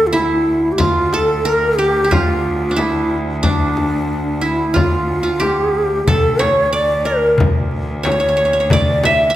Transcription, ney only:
0.07 0.16 F4 medium
0.15 0.74 E4 medium
0.72 0.82 G4 medium
0.80 1.15 F4 medium
1.14 1.47 A4 medium
1.46 1.80 A#4 medium
1.78 2.14 G4 medium
2.13 2.70 F4 medium
2.70 2.81 F4 medium
2.80 3.17 E4 medium
3.46 4.45 D4 medium
4.43 4.78 E4 medium
4.76 5.42 F4 medium
5.41 6.10 G4 medium
6.09 6.43 A4 medium
6.41 6.73 C#5 medium
6.74 7.08 D5 medium
7.06 7.39 A#4 medium
8.06 8.73 C#5 medium
8.72 9.07 D5 medium
9.06 9.36 E5 medium

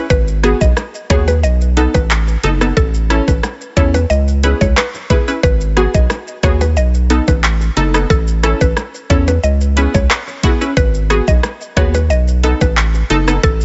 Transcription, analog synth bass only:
0.10 0.54 G#1 loud
0.61 0.75 B1 medium
1.10 1.45 D#2 medium
1.44 1.87 B1 loud
1.95 2.37 A1 loud
2.44 2.72 F#1 medium
2.77 3.21 A1 loud
3.28 3.41 A1 medium
3.77 4.05 E2 medium
4.10 4.54 C#2 loud
4.61 4.75 C#2 medium
5.44 5.87 G#1 loud
5.94 6.08 B1 medium
6.43 6.78 D#2 medium
6.77 7.20 B1 loud
7.28 7.70 A1 medium
7.77 8.05 F#1 medium
8.10 8.54 A1 loud
8.61 8.75 A1 medium
9.10 9.39 E2 medium
9.43 9.87 C#2 loud
9.95 10.08 C#2 medium
10.77 11.21 G#1 loud
11.28 11.41 B1 medium
11.77 12.12 D#2 medium
12.10 12.54 B1 loud
12.61 13.03 A1 loud
13.10 13.39 F#1 loud
13.44 13.65 A1 loud

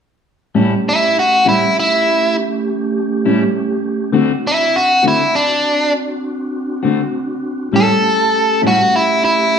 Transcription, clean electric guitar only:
0.55 0.73 A2 medium
0.55 0.73 G3 medium
0.55 0.73 C#4 medium
0.55 0.74 E4 medium
1.45 1.64 A2 soft
1.45 1.63 G3 medium
1.45 1.63 C#4 medium
1.45 1.63 E4 medium
3.25 3.43 A2 medium
3.25 3.43 G3 medium
3.25 3.43 C#4 medium
3.25 3.43 E4 medium
4.12 4.31 D3 medium
4.12 4.31 A3 medium
4.12 4.32 C4 medium
4.12 4.32 F#4 medium
5.03 5.22 D3 medium
5.03 5.21 A3 medium
5.03 5.21 C4 medium
5.03 5.21 F#4 medium
6.83 7.01 D3 soft
6.83 7.01 A3 medium
6.83 7.01 C4 medium
6.83 7.00 F#4 medium
7.73 7.90 A2 medium
7.73 7.90 G3 medium
7.73 7.91 C#4 medium
7.73 7.91 E4 medium
8.62 8.80 A2 medium
8.62 8.80 G3 soft
8.62 8.80 C#4 medium
8.62 8.80 E4 medium

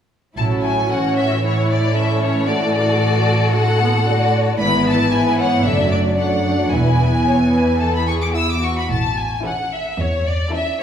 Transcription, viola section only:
0.37 0.87 F#3 soft
0.37 1.40 C#4 soft
0.91 1.96 E3 soft
1.45 1.97 E4 soft
1.97 3.51 E3 soft
1.97 2.48 C#4 soft
2.49 3.52 A3 soft
3.53 4.06 D3 soft
3.53 3.80 A3 medium
3.81 3.89 B3 soft
4.07 4.59 D3 soft
4.07 4.59 A3 soft
4.60 5.09 E3 medium
4.60 5.09 B3 medium
5.12 5.64 E3 soft
5.12 5.64 B3 soft
5.65 6.18 F#3 soft
5.65 6.18 A3 soft
6.19 6.72 F#3 soft
6.19 6.72 A3 soft
6.73 8.70 E3 soft
6.73 8.70 B3 soft
9.45 9.85 E3 soft
9.45 9.85 C#4 soft
10.52 10.82 E3 soft
10.52 10.82 C#4 soft

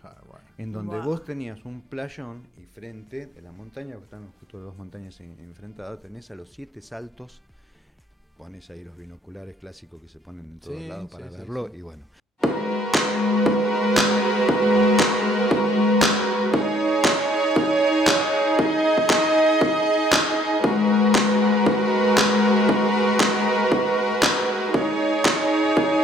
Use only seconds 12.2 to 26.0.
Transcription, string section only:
12.43 16.50 G#3 medium
12.43 16.50 F#4 medium
12.43 16.50 A#4 medium
12.43 16.50 B4 medium
16.54 20.60 D#4 medium
16.54 20.60 G#4 medium
16.54 18.57 C#5 medium
18.59 20.62 D#5 medium
20.64 24.70 G#3 medium
20.64 24.70 F#4 medium
20.64 24.70 A#4 medium
20.64 24.70 B4 medium
24.74 26.03 D#4 medium
24.74 26.03 G#4 medium
24.74 26.03 C#5 medium

